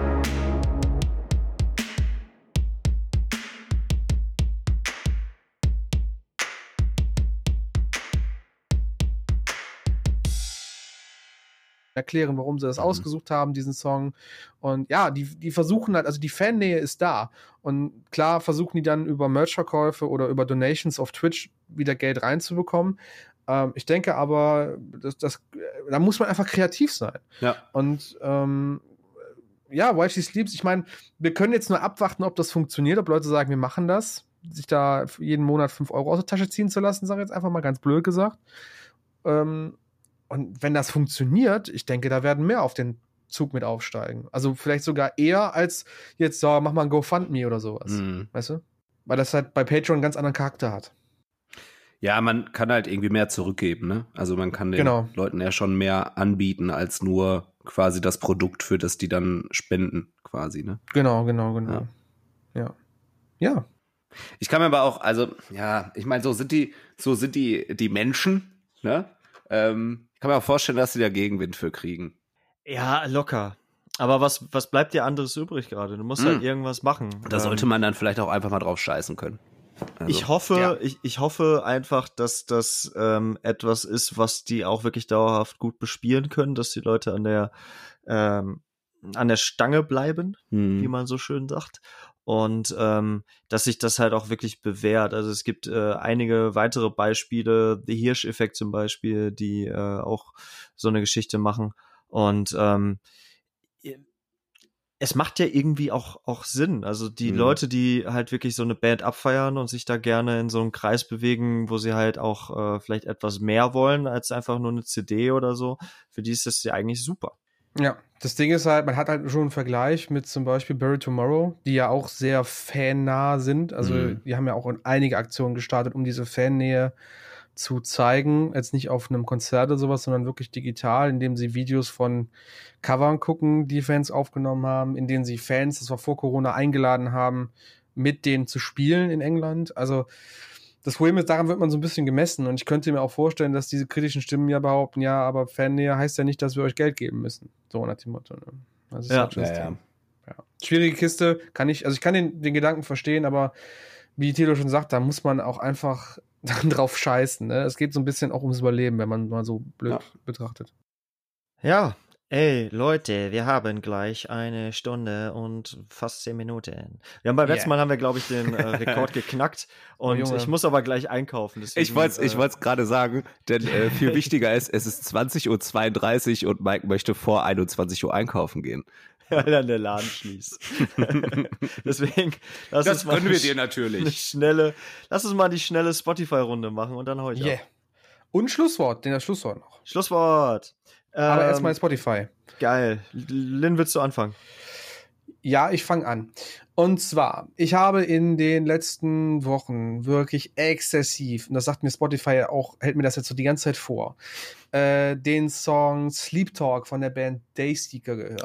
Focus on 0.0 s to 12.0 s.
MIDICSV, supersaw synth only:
0, 0, Header, 1, 2, 480
1, 0, Start_track
1, 0, Tempo, 384615
1, 1270, Time_signature, 4, 2, 24, 8
1, 14927, End_track
2, 0, Start_track
2, 0, Title_t, "Supersaw synth"
2, 0, Program_c, 0, 81
2, 0, Note_on_c, 0, 61, 99
2, 0, Note_on_c, 0, 64, 89
2, 0, Note_on_c, 0, 68, 92
2, 0, Note_on_c, 0, 70, 86
2, 0, Note_on_c, 0, 75, 106
2, 1004, Note_off_c, 0, 61, 0
2, 1004, Note_off_c, 0, 64, 0
2, 1004, Note_off_c, 0, 68, 0
2, 1004, Note_off_c, 0, 70, 0
2, 1004, Note_off_c, 0, 75, 0
2, 1034, Note_on_c, 0, 64, 80
2, 1034, Note_on_c, 0, 70, 82
2, 1034, Note_on_c, 0, 78, 102
2, 1035, Note_on_c, 0, 61, 91
2, 1035, Note_on_c, 0, 68, 83
2, 1245, Note_off_c, 0, 61, 0
2, 1245, Note_off_c, 0, 64, 0
2, 1245, Note_off_c, 0, 68, 0
2, 1245, Note_off_c, 0, 70, 0
2, 1245, Note_off_c, 0, 78, 0
2, 14927, End_track
0, 0, End_of_file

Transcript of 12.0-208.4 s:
erklären, warum sie das mhm. ausgesucht haben, diesen Song. Und ja, die, die versuchen halt, also die Fannähe ist da. Und klar versuchen die dann über Merch-Verkäufe oder über Donations auf Twitch wieder Geld reinzubekommen. Ähm, ich denke aber, das, das, da muss man einfach kreativ sein. Ja. Und ähm, ja, While She Sleeps, ich meine, wir können jetzt nur abwarten, ob das funktioniert, ob Leute sagen, wir machen das, sich da jeden Monat fünf Euro aus der Tasche ziehen zu lassen, sage ich jetzt einfach mal ganz blöd gesagt. Ähm, und wenn das funktioniert, ich denke, da werden mehr auf den Zug mit aufsteigen. Also vielleicht sogar eher als jetzt, so, mach mal ein GoFundMe oder sowas. Mhm. Weißt du? Weil das halt bei Patreon einen ganz anderen Charakter hat. Ja, man kann halt irgendwie mehr zurückgeben, ne? Also man kann den genau. Leuten ja schon mehr anbieten als nur quasi das Produkt, für das die dann spenden, quasi, ne? Genau, genau, genau. Ja. Ja. ja. Ich kann mir aber auch, also, ja, ich meine, so sind die, so sind die, die Menschen, ne? Ähm, ich kann mir auch vorstellen, dass sie da Gegenwind für kriegen. Ja, locker. Aber was, was bleibt dir anderes übrig gerade? Du musst hm. halt irgendwas machen. Da ähm, sollte man dann vielleicht auch einfach mal drauf scheißen können. Also, ich hoffe, ja. ich, ich hoffe einfach, dass das ähm, etwas ist, was die auch wirklich dauerhaft gut bespielen können, dass die Leute an der ähm, an der Stange bleiben, hm. wie man so schön sagt. Und ähm, dass sich das halt auch wirklich bewährt. Also es gibt äh, einige weitere Beispiele, The Hirsch-Effekt zum Beispiel, die äh, auch so eine Geschichte machen. Und ähm, es macht ja irgendwie auch, auch Sinn. Also die mhm. Leute, die halt wirklich so eine Band abfeiern und sich da gerne in so einem Kreis bewegen, wo sie halt auch äh, vielleicht etwas mehr wollen als einfach nur eine CD oder so, für die ist das ja eigentlich super. Ja, das Ding ist halt, man hat halt schon einen Vergleich mit zum Beispiel Bury Tomorrow, die ja auch sehr fannah sind. Also mhm. die haben ja auch einige Aktionen gestartet, um diese Fannähe zu zeigen, jetzt nicht auf einem Konzert oder sowas, sondern wirklich digital, indem sie Videos von Covern gucken, die Fans aufgenommen haben, in denen sie Fans, das war vor Corona, eingeladen haben, mit denen zu spielen in England. Also das Problem ist, daran wird man so ein bisschen gemessen und ich könnte mir auch vorstellen, dass diese kritischen Stimmen ja behaupten, ja, aber Fannähe heißt ja nicht, dass wir euch Geld geben müssen. So nach dem Motto. Ne? Das ist ja, ja, ja. ja. Schwierige Kiste, kann ich, also ich kann den, den Gedanken verstehen, aber wie Tilo schon sagt, da muss man auch einfach dann drauf scheißen. Ne? Es geht so ein bisschen auch ums Überleben, wenn man mal so blöd ja. betrachtet. Ja, ey Leute, wir haben gleich eine Stunde und fast zehn Minuten. Wir haben beim yeah. letzten Mal haben wir glaube ich den äh, Rekord geknackt und oh, ich muss aber gleich einkaufen. Deswegen, ich wollte ich äh, gerade sagen, denn äh, viel wichtiger ist, es ist 20:32 Uhr und Mike möchte vor 21 Uhr einkaufen gehen. weil dann der Laden schließt. Deswegen, lass das uns mal können wir dir natürlich. Eine schnelle, lass uns mal die schnelle Spotify-Runde machen und dann heute. Yeah. Und Schlusswort, den das Schlusswort noch. Schlusswort. Aber ähm, erstmal Spotify. Geil. Lin, willst du anfangen? Ja, ich fange an. Und zwar, ich habe in den letzten Wochen wirklich exzessiv, und das sagt mir Spotify auch, hält mir das jetzt so die ganze Zeit vor, äh, den Song Sleep Talk von der Band Dayseeker gehört.